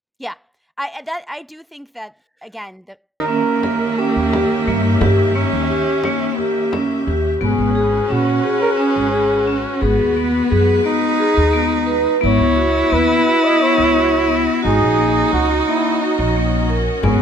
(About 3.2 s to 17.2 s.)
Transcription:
Already playing: D#3 C#4 G4 A#4 E5
3.28 A#3 C#4
3.63 A#4, frame drum
3.98 C#4 G4
4.16 D#2
4.32 G4, frame drum
4.67 G2 A#3
5.01 G2 G4, frame drum
5.35 A#3 C#4
5.53 D#2
5.70 G4, frame drum
6.04 A#3, frame drum
6.38 A#3 G4, frame drum
6.73 C#4, frame drum
7.06 D#2 G4, frame drum
7.41 G#1 B3 C#4 F#4 B4
7.45 G#4
7.58 G#1
7.75 G#4
8.09 A#2 C#4 F#4
8.43 G#4
8.62 A#4
8.77 C#4 G#4
8.96 G#1
9.12 G#4
9.47 C#4
9.81 G#1 G#3 B3 G#4 B4
9.99 D#2
10.16 B3
10.50 F#2 G#4
10.84 B3 D#4
11.19 G#4
11.37 D#2
11.53 B3
11.87 B4
12.21 G#1 B3 E4 F#4
12.26 C#5
12.40 C#2
12.56 F#4
12.90 D#2 B3 B4
13.24 F#4
13.45 D#5
13.59 B3 C#5
13.78 C#2
13.94 F#4
14.28 B3
14.62 G#1 C#4 D#4 F#4 G#4 D#5
14.81 A#1
14.98 A#3
15.32 C#2 F#4
15.67 A#3 E4
16.02 D#4 F#4
16.19 A#1
16.36 A#3
16.69 A#4
17.03 G#1 B3 C#4 G#4 B4, frame drum

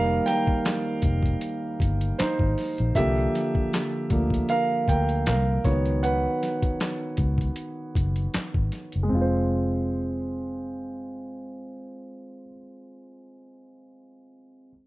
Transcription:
Already playing: F1 D#3 G3 A#3 G4 A#4 D#5 F5
0.26 A#4 G5, snare, closed hi-hat
0.47 kick
0.65 snare, clap, closed hi-hat
1.02 F1, kick, closed hi-hat
1.23 kick, closed hi-hat
1.41 closed hi-hat
1.80 G1, kick, closed hi-hat
2.01 closed hi-hat
2.19 D#4 C5, muted fingered electric bass stroke, snare, clap, closed hi-hat
2.39 G#1, kick
2.58 snare, open hi-hat
2.78 A#1, closed hi-hat
2.95 C2 D3 F3 A#3 G4 E5, kick, closed hi-hat
3.35 snare, closed hi-hat
3.55 kick
3.73 snare, clap, closed hi-hat
4.10 D2 D3 F3 A#3, kick, closed hi-hat
4.30 kick, closed hi-hat
4.49 A#4 F5, closed hi-hat
4.88 D2 A#4 G5, kick, closed hi-hat
5.09 closed hi-hat
5.26 C2 A#4 F5, snare, clap, closed hi-hat
5.65 C#2 D#3 F#3 B3 F#4 C#5, kick, snare, closed hi-hat
5.85 closed hi-hat
6.03 B4 F#5, closed hi-hat
6.43 snare, closed hi-hat
6.62 kick, closed hi-hat
6.80 snare, clap, closed hi-hat
7.17 C#2, kick, closed hi-hat
7.38 kick, closed hi-hat
7.56 closed hi-hat
7.95 F#1, kick, closed hi-hat
8.16 closed hi-hat
8.34 muted fingered electric bass stroke, snare, clap, closed hi-hat
8.54 G#1, kick
8.72 snare, closed hi-hat
8.92 F#1, closed hi-hat
9.03 G#3
9.09 F1 C4
9.15 F4
9.21 C5

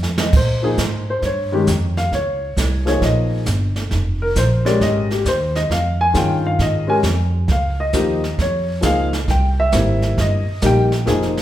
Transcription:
Already playing: F2
0.03 snare
0.18 D#5, snare
0.33 A#2 C5, brush sweep, kick, snare, crash
0.62 F3 A#3 D#4 G#4
0.78 G#2, kick, snare, hi-hat pedal
1.10 C5
1.22 G2 C#5, brush sweep, kick, snare
1.52 D#3 G#3 C#4 G4
1.67 F2, kick, snare, hi-hat pedal
1.97 F5, snare
2.12 C#2 C#5, brush sweep, kick, snare
2.56 C2, kick, snare, hi-hat pedal
2.85 F3 A#3 D#4 G#4 C#5, snare
3.01 A#1 D#5, brush sweep, kick, snare
3.46 G1, kick, snare, hi-hat pedal
3.76 snare
3.91 F1, brush sweep, kick, snare
4.22 A#4
4.36 A#1 C5, kick, snare, hi-hat pedal
4.65 G#3 C#4 G4 A#4 D5, snare
4.81 G#1 D#5, brush sweep, kick, snare
5.11 G4, snare
5.25 D#2 C5, kick, snare, hi-hat pedal
5.55 D#5, snare
5.69 F2 F5, brush sweep, kick, snare
6.01 G#5
6.13 G2 D#3 C#4 F4 G#4 G5, kick, snare, hi-hat pedal
6.47 F5
6.59 G#2 D#5, brush sweep, kick, snare
6.87 G#3 C#4 G4 A#4 G#5
7.03 F2, kick, snare, hi-hat pedal
7.48 C#2 F5, brush sweep, kick, snare
7.80 D#5
7.93 D#2 F3 A#3 D#4 G4, kick, snare, hi-hat pedal
8.24 snare
8.38 F2 C#5, brush sweep, kick, snare
8.81 C#2 F3 A#3 D#4 G#4, kick, snare, hi-hat pedal
8.85 F5
9.13 snare
9.28 C2 G5, brush sweep, kick, snare
9.60 E5
9.72 G#1 G3 A#3 C4 E4, kick, snare, hi-hat pedal
10.02 snare
10.18 G1 D#5, brush sweep, kick, snare
10.47 muted upright bass stroke
10.62 A#1 G3 A#3 D#4 G4, kick, snare, hi-hat pedal
10.66 G5
10.92 snare
11.06 F1 F3 A#3 D#4 G#4, brush sweep, kick, snare
11.22 snare
11.37 snare

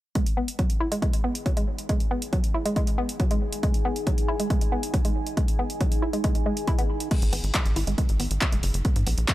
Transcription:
0.15 G#3 D#4, kick, closed hi-hat
0.26 closed hi-hat
0.37 B3 G#4
0.48 closed hi-hat
0.58 F#3 G#5, kick, closed hi-hat
0.70 closed hi-hat
0.80 E4
0.92 G#3, closed hi-hat
1.02 G#3, kick, closed hi-hat
1.13 closed hi-hat
1.24 B3
1.35 closed hi-hat
1.46 F#3, kick, closed hi-hat
1.57 G#3, closed hi-hat
1.79 closed hi-hat
1.89 G#3, kick, closed hi-hat
2.00 closed hi-hat
2.11 B3
2.22 closed hi-hat
2.33 F#3, kick, closed hi-hat
2.44 closed hi-hat
2.54 E4
2.66 G#3, closed hi-hat
2.76 G#3, kick, closed hi-hat
2.87 closed hi-hat
2.98 B3
3.09 closed hi-hat
3.20 F#3, kick, closed hi-hat
3.31 G#3, closed hi-hat
3.52 closed hi-hat
3.63 G#3, kick, closed hi-hat
3.74 closed hi-hat
3.85 B3
3.96 closed hi-hat
4.07 F#3, kick, closed hi-hat
4.18 closed hi-hat
4.28 E4
4.40 G#3, closed hi-hat
4.50 G#3, kick, closed hi-hat
4.61 closed hi-hat
4.72 B3
4.83 closed hi-hat
4.94 F#3, kick, closed hi-hat
5.05 G#3, closed hi-hat
5.27 closed hi-hat
5.37 G#3, kick, closed hi-hat
5.48 closed hi-hat
5.59 B3
5.70 closed hi-hat
5.81 F#3, kick, closed hi-hat
5.92 closed hi-hat
6.02 E4
6.13 G#3, closed hi-hat
6.24 G#3, kick, closed hi-hat
6.35 closed hi-hat
6.46 G#3
6.57 closed hi-hat
6.68 E4, kick, closed hi-hat
6.79 B3, closed hi-hat
7.00 closed hi-hat
7.11 G#3, kick, closed hi-hat, crash
7.22 G#1, closed hi-hat
7.33 G#1 B3, open hi-hat
7.44 G#1, closed hi-hat
7.55 F#3, kick, clap, closed hi-hat
7.66 G#1, closed hi-hat
7.76 G#1 E4, open hi-hat
7.87 G#1 G#3, closed hi-hat
7.98 G#3, kick, closed hi-hat
8.09 G#1, closed hi-hat
8.20 G#1 B3, open hi-hat
8.31 G#1, closed hi-hat
8.41 F#3, kick, clap, closed hi-hat
8.52 F#1 G#3, closed hi-hat
8.63 F#1, open hi-hat
8.74 F#1, closed hi-hat
8.85 G#3, kick, closed hi-hat
8.96 G#2, closed hi-hat
9.07 A#1 B3, open hi-hat
9.18 A#1, closed hi-hat
9.28 F#3, kick, clap, closed hi-hat

